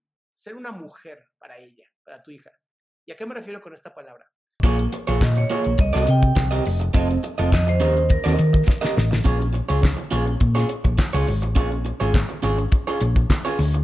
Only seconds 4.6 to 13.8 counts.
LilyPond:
<<
  \new Staff \with { instrumentName = "Vibraphone" } { \time 4/4 \key bes \dorian \tempo 4 = 104 r4 ees''16 des''8. ees''8 g''4 r8 | r4 ees''16 c''8. bes'4 r4 | r1 | r1 | }
  \new Staff \with { instrumentName = "Clean electric guitar" } { \time 4/4 \key bes \dorian <bes f' aes' des''>8 r16 <bes f' aes' des''>16 r8 <bes f' aes' des''>8 r16 <c' g' bes' ees''>8 r8 <c' g' bes' ees''>8 r16 | <c' f' a' ees''>8 r16 <c' f' a' ees''>16 r8 <des' g' bes' ees''>8 r16 <des' g' bes' ees''>8 r8 <des' g' bes' ees''>8 r16 | <des' f' aes' des''>8 r16 <des' f' aes' des''>16 r8 <des' f' aes' des''>8 r16 <des' f' aes' des''>8 r8 <des' f' aes' des''>8 r16 | <des' f' aes' des''>8 r16 <des' f' aes' des''>16 r8 <des' f' aes' des''>8 r16 <des' f' aes' des''>8 r8 <des' f' aes' des''>8 r16 | }
  \new Staff \with { instrumentName = "Fingered electric bass" } { \clef bass \time 4/4 \key bes \dorian bes,,8 r16 bes,,16 bes,8 r16 bes,,16 c,16 c,16 c8 c,8 f,,8 | f,,8 r16 f,,16 f,8 ees,8. ees,16 ees8 r8 a,,8 | bes,,8. des,8 r16 bes,,8 bes,8 r16 bes,,16 r16 des,16 aes,,16 a,,16 | bes,,8. aes,,8 r16 aes,,8 r8 bes,,8 r8 d,8 | }
  \new DrumStaff \with { instrumentName = "Drums" } \drummode { \time 4/4 <hh bd>16 hh16 hh16 hh16 <hc bd sn>16 hh16 hh16 hh16 <hh bd>16 <hh sn>16 hh16 <hh bd>16 <hc bd sn>16 hh16 hho16 hh16 | <hh bd>16 hh16 hh16 hh16 <hc bd sn>16 hh16 hh16 hh16 <hh bd>16 <hh sn>16 hh16 <hh bd>16 <bd sn>16 sn16 sn16 sn16 | <hh bd>16 hh16 hh16 hh16 <hc bd sn>16 hh16 hh16 hh16 <hh bd>16 <hh sn>16 hh16 <hh bd>16 <hc bd sn>16 hh16 hho16 hh16 | <hh bd>16 hh16 hh16 hh16 <hc bd sn>16 hh16 hh16 hh16 <hh bd>16 hh16 hh16 <hh bd>16 <hc bd sn>16 hh16 hho16 hh16 | }
>>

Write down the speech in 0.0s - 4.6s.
ser una mujer para ella, para tu hija. ¿Y a qué me refiero con esta palabra?